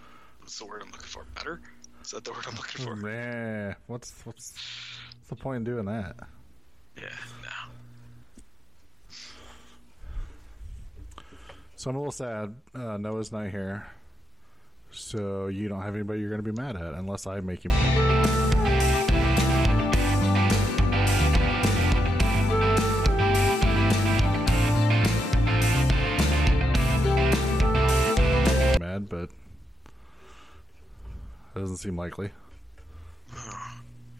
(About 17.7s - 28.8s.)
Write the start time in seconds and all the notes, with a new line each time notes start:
Already playing: E3 G3 A3 C4 E4 G4
17.70 G4
17.81 C2
17.95 E3 A3 E4 G4 A4
18.08 G3 A3 C4 E4 G4
18.22 E3 A3 E4 G4, snare, open hi-hat
18.36 A3 E4 G4
18.52 G4, muted overdriven electric guitar stroke, kick
18.65 C2 G3 A3 C4 E4 G4
18.80 G3 C4 E4 G4, open hi-hat
18.94 A3 E4 G4
19.08 C2 E3 G3 A3 C4 E4 G4, kick
19.22 G3 A3 C4 E4 G4
19.36 C2 E3 A3 E4 G4, snare, open hi-hat
19.50 G3 C4 E4 G4
19.64 A1 E3 A3 E4 G4, kick
19.68 D4
19.78 A3 E4 G4, muted overdriven electric guitar stroke
19.92 G1 F3 B3 D4 F4 G4, kick, open hi-hat
20.21 G2 F3 B3 D4 G4
20.35 F3 B3 D4 F4 G4
20.50 G1 F3 B3 D4 G4, snare, open hi-hat
20.65 B3 D4 G4
20.78 G1, muted overdriven electric guitar stroke, kick
20.92 F3 B3 D4 F4 G4
21.05 F3 B3 F4 G4, open hi-hat
21.20 D2 B3 D4 G4
21.33 F3 B3 D4 F4 G4, kick
21.47 F3 B3 D4 F4 G4
21.52 B3
21.63 G1 F3 B3 D4 G4, snare, open hi-hat
21.76 F1 F3 B3 F4 G4
21.92 F3 B3 D4 G4, kick
22.06 B3 D4 G4, muted overdriven electric guitar stroke
22.20 G1 E3 G3 A3 C4 E4 G4, kick, open hi-hat
22.34 G1
22.48 E3 A3 E4 G4 A4
22.61 G3 A3 C4 E4 G4
22.77 E3 A3 E4 G4, snare, open hi-hat
22.91 A3 E4 G4
23.05 G4, muted overdriven electric guitar stroke, kick
23.19 G1 G3 A3 C4 E4 G4
23.33 G3 C4 E4 G4, open hi-hat
23.48 A3 E4 G4
23.61 G1 E3 G3 A3 C4 E4 G4, kick
23.66 E4
23.76 G3 A3 C4 E4 G4
23.89 G1 E3 A3 E4 G4, snare, open hi-hat
24.05 G3 C4 E4 G4
24.18 G1 E3 A3 D4 E4 G4, kick
24.32 A3 E4 G4, muted overdriven electric guitar stroke
24.46 A1 F3 A3 C4 D4 F4 A4, kick, open hi-hat
24.75 A2 F3 C4 D4 A4
24.90 F3 A3 C4 D4 F4 A4
25.03 A1 F3 C4 D4 A4, snare, open hi-hat
25.17 C4 D4 A4
25.32 A1, muted overdriven electric guitar stroke, kick
25.46 F3 A3 C4 D4 F4 A4
25.61 F3 A3 C4 F4, open hi-hat
25.74 C2 C4 D4 A4
25.90 F3 A3 C4 D4 F4 A4, kick
26.03 F3 A3 C4 D4 F4 A4
26.18 D2 F3 C4 D4 A4, snare, open hi-hat
26.32 F3 A3 C4 F4
26.46 C2 F3 C4 D4 A4, kick
26.61 C4 D4 A4, muted overdriven electric guitar stroke
26.74 C2 C3 E3 G3 A3 C4 E4 G4, kick, open hi-hat
26.89 C2
27.03 E3 A3 E4 G4
27.17 C3 G3 A3 C4 E4 G4
27.31 E3 A3 E4 G4, snare, open hi-hat
27.47 A3 E4 G4
27.60 A4, muted overdriven electric guitar stroke, kick
27.74 C2 C3 G3 A3 C4 E4 G4
27.89 C3 G3 C4 E4, open hi-hat
28.04 A3 E4 G4
28.16 C2 C3 E3 G3 A3 C4 E4 G4 B4, kick
28.31 C3 G3 A3 C4 E4 G4
28.44 C2 E3 A3 E4 G4 C5, snare, open hi-hat
28.61 C3 G3 C4 E4
28.74 D2 E3 A3, kick